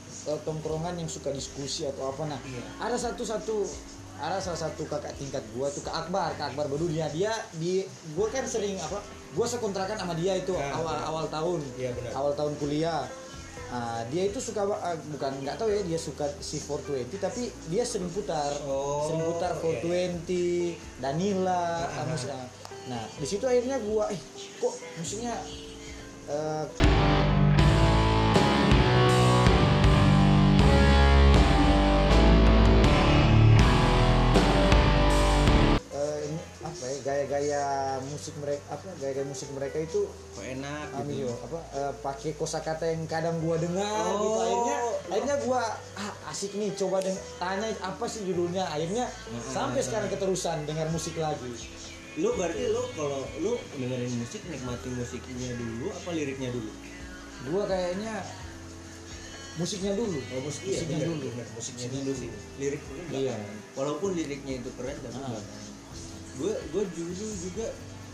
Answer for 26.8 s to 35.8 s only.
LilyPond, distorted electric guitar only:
\new Staff \with { instrumentName = "Distorted electric guitar" } { \clef bass \time 4/4 \key g \lydian \tempo 4 = 80 <g, d g>8 <g, d>8 <a, e a>4 <cis gis cis'>8 <b, fis b>4 <g, d g>8 | <g, d g>4 <cis gis cis'>4 <g, d g>4 <a, e a>4 | <d, a, d>8 <d, a,>8 <e, b, e>4 <g, d g>8 <g, d g>4 <d, a, d>8 | }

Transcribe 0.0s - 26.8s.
eh, tongkrongan yang suka diskusi atau apa nah Iya. ada satu satu ada salah satu kakak tingkat gua tuh Kak Akbar. Kak Akbar Badudia dia di gua kan sering apa gua sekontrakan sama dia itu Ah, awal benar. awal tahun. Iya, benar. awal tahun kuliah. Nah, dia itu suka ah, bukan nggak tahu ya dia suka si 420 tapi dia sering putar. Oh, sering putar iya, 420 Danila Ah, ah, musik- ah. nah di situ akhirnya gua eh kok musiknya eh,